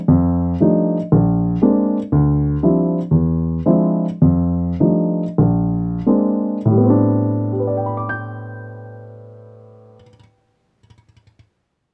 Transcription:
0.08 F2
0.60 F3 G3 A3 D4 D#4
1.12 A#1
1.62 G#3 A#3 C4 D4
2.12 D2
2.63 F3 G3 C4 D4 E4
3.11 E2
3.66 F3 G#3 C4 D4 E4
4.22 F2
4.80 F3 G3 A3 D4 D#4
5.38 A#1
6.06 G#3 A#3 C4 D4
6.65 A2
6.71 G3
6.78 B3
6.84 C4
6.90 D4
7.52 G4
7.60 B4
7.67 D5
7.77 G5
7.86 B5
7.97 D6
8.09 G6

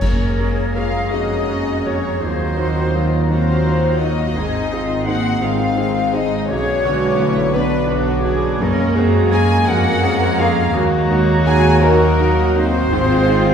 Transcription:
Already playing: C#4 C#5
0.01 F#2 G#3 A#3 C#4 G#4 A#4 A#5, concert bass drum, crash
0.39 A#3 C#4 G#4
0.75 A#3 C#4 F4 G#4 F5
1.12 F2 A#3 C#4 D#4 F#4 G#4 D#5
1.50 A#3 C#4 G#4
1.84 A#3 C#4 G#4 C#5
2.20 D#2 F#3 C4 D#4 F4 G#4 C5 A#5
2.57 F#3 A#3 D#4 F#4
2.92 F#3 A#3 D#4 F4
3.28 F#3 A#3 C4 D#4 F#4 C5 F5
3.65 F#3 A#3 D#4
4.00 F#3 A#3 D#4 D#5
4.35 G#1 G#2 D#3 C4 D#4 G#4 C6
4.72 C4 D#4 F4 G#4
5.05 A#3 C4 D#4 F#4 G#4 F#5
5.41 G#1 G#3 C4 D#4 F4 G#4 F5
5.76 C4 D#4 G#4
6.13 C4 D#4 G#4 D#5
6.48 B1 D3 F#3 B3 C#4 F#4 G#4 C#5 D6
6.85 D3 G#3 B3 F#4
7.19 D3 A3 B3 E4 F#4
7.54 B3 D4 F#4 B4 D6
7.90 B3 D4 F#4
8.25 B3 D4 F#4 G#4
8.61 F#2 G#3 A#3 C#4 G#4 A#4 A#5
8.96 A#3 C4 C#4 F#4 G#4
9.32 A#3 C#4 G#4 G#5
9.67 F2 A#3 C#4 F#4 G#4 A#4 F#5 A#5
10.03 A#3 C#4 G#4
10.38 A#3 C#4 F4 G#4 F5
10.73 D#2 F#3 G#3 F#4 A#5
11.11 A#3 D#4 F#4
11.46 A#3 D#4 F#4 G#4 G#5
11.82 F#3 A#3 D#4 F#4 A#4 A#5
12.20 A#3 D#4 F#4
12.55 A#3 C4 D#4 F#4 C5
12.91 G#1 G#2 G#3 C4 F4 G#4 C6
13.28 C4 D#4 G#4

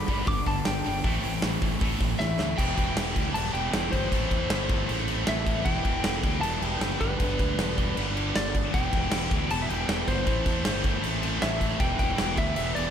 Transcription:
Already playing: B5
0.08 G1 G2 D3 G3 B3 D4, kick, open hi-hat
0.26 G1 G2 D3 G3 B3 D4 D6, kick, open hi-hat
0.46 G1 G2 D3 A5, kick, snare, open hi-hat
0.65 G1 G2 D3 G3 B3 D4 G5, snare, open hi-hat
0.84 G1 G2 D3 G3 B3 D4, open hi-hat
1.04 A1 A2 E3 A3 C4 E4, kick, open hi-hat
1.23 A1 A2 E3, open hi-hat
1.42 A1 A2 E3 A3 C4 E4, snare, open hi-hat
1.61 A1 A2 E3 A3 C4 E4, kick, open hi-hat
1.80 A1 A2 E3 A3 C4 E4, kick, open hi-hat
2.00 A1 A2 E3, kick, snare, open hi-hat
2.19 A1 A2 E3 A3 C4 E4 E5, snare
2.38 D2 A2 E3 A3 C4 E4, snare
2.57 E1 E2 B2 E3 G3 B3 E4 G5, kick, crash
2.78 E1, kick, crash
2.96 E1 E3 G3 B3 E4, snare, crash
3.15 D2 E3 G3 B3 E4, kick, crash
3.34 E1 E2 B2 E3 G3 B3 E4 A5, crash
3.45 snare
3.53 E1 E2 B2 E3 G5, crash
3.72 E1 E2 B2 E3 G3 B3 E4, snare, crash
3.92 G1 E3 G3 B3 E4 C5, kick, crash
4.11 A1 A2 E3 A3 C4 E4, kick, crash
4.31 E2, kick, crash
4.49 G1 A2 E3 A3 C4 E4, snare, crash
4.68 A2 E3 A3 C4 E4, kick, crash
4.87 A1 A2 E3 A3 C4 E4, crash
4.98 snare
5.07 A2 E3 A3, crash
5.26 A1 A2 E3 A3 C4 E4 E5, snare, crash
5.45 A2 E3 A3 C4 E4, kick, crash
5.64 E1 E2 B2 E3 G3 B3 E4 G5, kick, crash
5.85 E1, kick, crash
6.04 E1 E3 G3 B3 E4, snare, crash
6.23 D2 E3 G3 B3 E4, kick, crash
6.41 E1 E2 B2 E3 G3 B3 E4 A5, crash
6.60 E1 E2 B2 E3 G5, crash
6.80 F#1 E2 B2 E3 G3 B3 E4, snare, crash
7.00 G1 G2 D3 G3 B3 D4 B4, kick, crash
7.19 G1 G2 D3 G3 B3 D4, kick, crash
7.39 D2, kick, crash
7.57 E1 G2 D3 G3 B3 D4, snare, crash
7.77 G2 D3 G3 B3 D4, kick, crash
7.95 G1 G2 D3 G3 B3 D4, crash
8.14 G2 D3 G3, crash
8.35 G1 G2 D3 G3 B3 D4 D5, snare, crash
8.54 G2 D3 G3 B3 D4, kick, crash
8.72 E1 E2 B2 E3 G3 B3 E4 G5, kick, crash
8.77 E3
8.93 E1, kick, crash
9.11 E1 E3 G3 B3 E4, snare, crash
9.31 D2 E3 G3 B3 E4, kick, crash
9.49 E1 E2 B2 E3 G3 B3 E4 A5, crash
9.62 E5
9.68 E1 E2 B2 E3 G5, crash
9.86 E1 E2 B2 E3 G3 B3 E4, snare, crash
10.07 G1 E3 G3 B3 E4 C5, kick, crash
10.26 A1 A2 E3 A3 C4 E4, kick, crash
10.46 E2, kick, crash
10.64 G1 A2 E3 A3 C4 E4, snare, crash
10.83 A2 E3 A3 C4 E4, kick, crash
11.03 A1 A2 E3 A3 C4 E4, crash
11.21 A2 E3 A3, crash
11.41 A1 A2 E3 A3 C4 E4 E5, snare, crash
11.60 A2 E3 A3 C4 E4, kick, crash
11.79 E1 E2 B2 E3 G3 B3 E4 G5, kick, crash
11.83 E3
11.99 E1 G5, kick, crash
12.17 E1 E3 G3 B3 E4, snare, crash
12.37 D2 E3 G3 B3 E4 E5, kick, crash
12.55 E1 E2 B2 E3 G3 B3 E4 E5, crash
12.59 E3
12.75 E1 E2 B2 E3 D5, crash

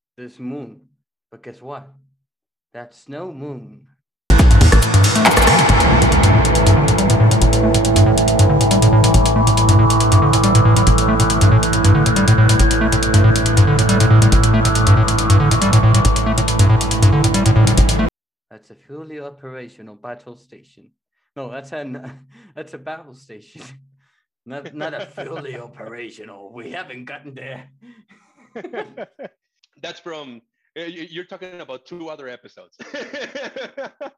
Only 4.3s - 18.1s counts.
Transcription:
Already playing: A2 E3
4.39 kick, snare, closed hi-hat, shaker
4.51 G2, closed hi-hat
4.61 E2 A2, open hi-hat, ride
4.72 A1, cross-stick, closed hi-hat
4.82 closed hi-hat, shaker
4.94 G2, closed hi-hat
5.04 A2, open hi-hat, ride, shaker
5.15 A3, closed hi-hat
5.26 E3, snare, clap, closed hi-hat, shaker
5.31 snare, shaker
5.37 A1, cross-stick, snare, closed hi-hat, shaker
5.42 snare, shaker
5.47 G3, cross-stick, open hi-hat, ride, shaker
5.59 A2, closed hi-hat
5.69 A1 A2 E3, closed hi-hat, impact
5.80 closed hi-hat
5.91 A3
6.02 A2, closed hi-hat
6.12 closed hi-hat
6.23 G2, closed hi-hat
6.34 A2
6.45 closed hi-hat
6.55 closed hi-hat
6.67 G2, closed hi-hat
6.77 D3
6.88 A2, closed hi-hat
6.98 G3, closed hi-hat
7.10 A2, closed hi-hat
7.20 A2, shaker
7.31 A2, closed hi-hat
7.42 A1 A2, closed hi-hat
7.53 closed hi-hat
7.63 A3, shaker
7.74 A2, closed hi-hat
7.85 closed hi-hat
7.96 G2, closed hi-hat
8.06 A2
8.18 closed hi-hat
8.28 closed hi-hat, shaker
8.39 G2, closed hi-hat
8.49 D3, shaker
8.61 A2, closed hi-hat
8.71 G3, closed hi-hat
8.82 A2, closed hi-hat
8.93 A2, shaker
9.04 A2, closed hi-hat
9.14 A1 A2, closed hi-hat
9.26 closed hi-hat
9.36 A3, shaker
9.47 A2, closed hi-hat
9.57 closed hi-hat
9.69 G2, closed hi-hat
9.79 A2, shaker
9.90 closed hi-hat
10.00 closed hi-hat
10.12 G2, closed hi-hat
10.22 D3, shaker
10.33 A2, closed hi-hat
10.44 G3, closed hi-hat
10.55 A2, closed hi-hat
10.65 A2, shaker
10.76 A2, closed hi-hat
10.87 A1 A2, closed hi-hat, shaker
10.98 closed hi-hat
11.08 A3, shaker
11.20 A2, closed hi-hat
11.30 closed hi-hat
11.41 G2, closed hi-hat
11.52 A2, shaker
11.63 closed hi-hat
11.73 closed hi-hat, shaker
11.84 G2, closed hi-hat
11.95 D3, shaker
12.06 A2, closed hi-hat
12.16 G3, closed hi-hat, shaker
12.28 A2, closed hi-hat
12.38 A2, shaker
12.49 A2, closed hi-hat
12.59 A1 A2, closed hi-hat, shaker
12.71 closed hi-hat
12.81 A3, shaker
12.92 A2, closed hi-hat
13.03 closed hi-hat, shaker
13.14 G2, closed hi-hat
13.24 A2, shaker
13.36 closed hi-hat
13.46 closed hi-hat, shaker
13.57 G2, closed hi-hat
13.67 D3, shaker
13.79 A2, closed hi-hat
13.89 G3, closed hi-hat, shaker
14.00 A2, closed hi-hat
14.10 A2, shaker
14.22 A2, closed hi-hat
14.32 A1 A2, closed hi-hat
14.44 closed hi-hat
14.54 A3, shaker
14.65 A2, closed hi-hat
14.75 closed hi-hat, shaker
14.87 G2, closed hi-hat
14.97 A2, shaker
15.08 closed hi-hat
15.18 closed hi-hat, shaker
15.30 G2, closed hi-hat
15.40 D3, shaker
15.51 A2, closed hi-hat
15.61 G3, closed hi-hat, shaker
15.73 A2, closed hi-hat
15.83 A2, shaker
15.94 A2, closed hi-hat
16.05 A1 A2, closed hi-hat, riser, shaker
16.16 closed hi-hat
16.26 A3, shaker
16.38 A2, closed hi-hat
16.48 closed hi-hat, shaker
16.59 G2, closed hi-hat
16.69 A2, shaker
16.81 closed hi-hat
16.91 closed hi-hat, shaker
17.02 G2, closed hi-hat
17.13 D3, shaker
17.24 A2, closed hi-hat
17.34 G3, closed hi-hat, shaker
17.46 A2, closed hi-hat
17.56 A2, shaker
17.67 A2, closed hi-hat
17.77 A1 A2, closed hi-hat, shaker
17.89 closed hi-hat
17.99 A3, shaker

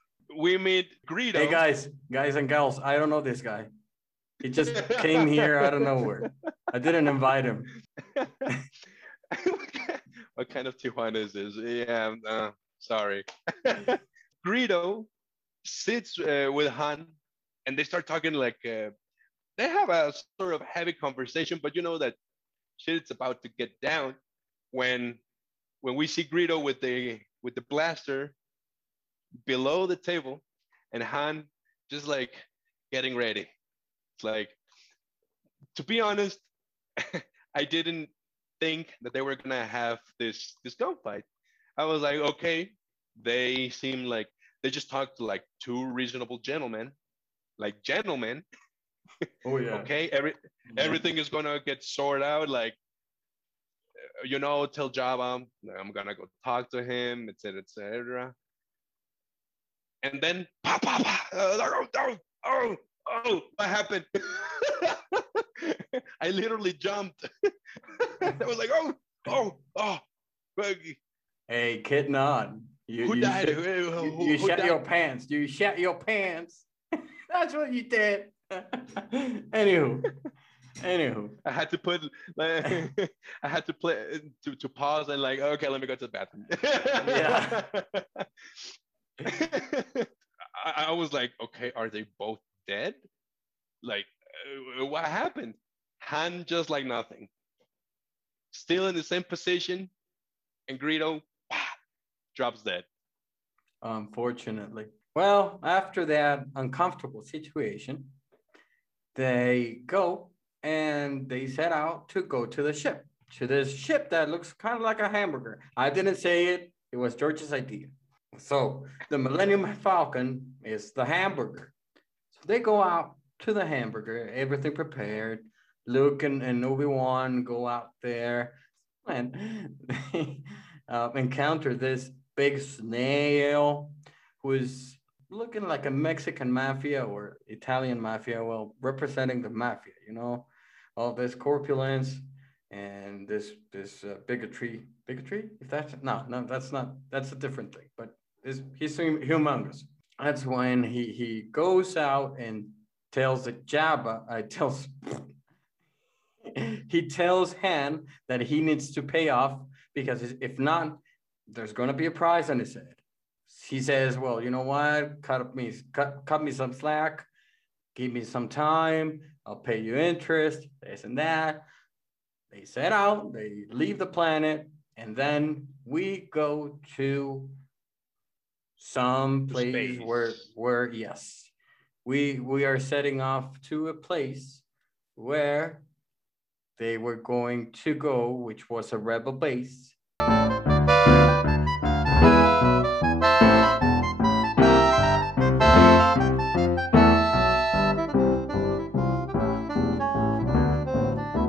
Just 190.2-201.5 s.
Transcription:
Already playing: A4
190.27 A1 A2 D5
190.49 C5
190.66 D2 D3 D5
190.87 B4 D5 F5
191.06 D2 D3 F3 B3 F4
191.28 G5
191.44 D2 D3 A5
191.67 B5
191.82 D2 D3 F5
192.05 C#2 A5
192.11 D2
192.16 D#2
192.22 E2 E3 G#3 B3 G#4 B4 E5 G#5
192.44 F5
192.61 B1 B2 E5
192.84 D5
193.01 E2 E3 G#5
193.21 C5 E5 A5
193.41 A1 A2 E3 A3 C4 A4
193.62 B5
193.81 E1 E2 A5
194.03 C6
194.19 A1 A2
194.24 B5
194.44 A5
194.57 C2 C3 E3 A#3 C4 G4
194.62 E5 G5 A#5
194.93 C6
194.97 G1 G2
195.03 A#5
195.22 A5
195.37 C2 C3 C5
195.60 D2 A4 C5 E5
195.67 D#2
195.72 E2 F3
195.76 F2 A3 C4 A4
195.99 F5
196.15 C2 C3
196.20 G5
196.39 A5
196.54 F2 F3 F5
196.77 G5
196.93 E2 E3 A3 B3 A4 E5 A5
197.33 B1 B2
197.73 G1 G2
197.97 E4
198.08 D4
198.13 C2 C3 E3 G3 C4 G4
198.18 C4
198.49 D4
198.53 G1 G2 E3 G3 C4 G4
198.78 E4
198.94 C2 C3 E3 G3 C4 F4 G4
199.28 G4
199.34 A1 A2 E3 A3 C#4 G4
199.39 E4
199.69 D4
199.75 E1 E2 E3 A3 C#4 G4
199.99 C#4
200.14 A1 A2 E3 A3 C#4 G4
200.38 B1 E4
200.45 C2 C#2 D4
200.54 D2 D3 A3 B3 F#4
200.86 C4
200.94 A1 A2 D3 A3 B3 F#4
201.17 D4
201.34 D2 D3 A3 B3 E4 F#4

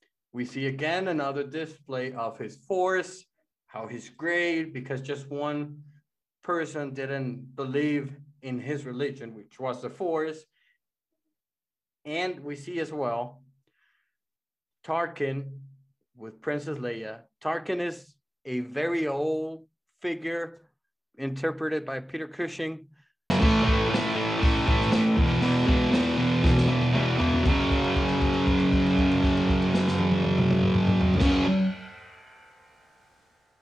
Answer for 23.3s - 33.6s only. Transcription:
23.30 snare
23.40 A2 E3 A3, kick, crash
23.63 A2 E3 A3
23.68 kick
23.89 A2 E3 A3
23.94 snare, open hi-hat
24.15 A2 E3 A3
24.39 A2 E3 A3, kick, open hi-hat
24.67 A2 E3 A3, kick
24.81 snare
24.92 A2 E3 A3, snare, open hi-hat
25.16 E2 B2 E3, kick
25.42 E2 B2 E3, open hi-hat
25.67 E2 B2 E3, kick
25.91 E2 B2 E3, snare, open hi-hat
26.18 E2 B2 E3
26.43 E2 B2 E3, kick, snare
26.58 snare
26.68 E2 B2 E3
26.81 high tom
26.93 E2 B2 E3, mid tom
27.17 E2 B2 E3, floor tom
27.33 floor tom
27.44 F#2 C#3 F#3, kick, crash
27.71 kick, crash
27.84 crash
27.96 kick, crash
28.09 crash
28.21 kick, crash
28.34 crash
28.47 kick, crash
28.60 crash
28.72 kick, crash
28.86 crash
28.98 kick, crash
29.11 crash
29.23 kick, crash
29.37 crash
29.49 kick, crash
29.62 crash
29.74 snare
29.88 snare
29.99 high tom
30.12 high tom
30.24 high tom
30.38 mid tom
30.51 mid tom
30.63 mid tom
30.75 mid tom
30.88 mid tom
31.01 floor tom
31.14 floor tom
31.18 F#2 C#3, kick, snare, crash
31.23 F#3

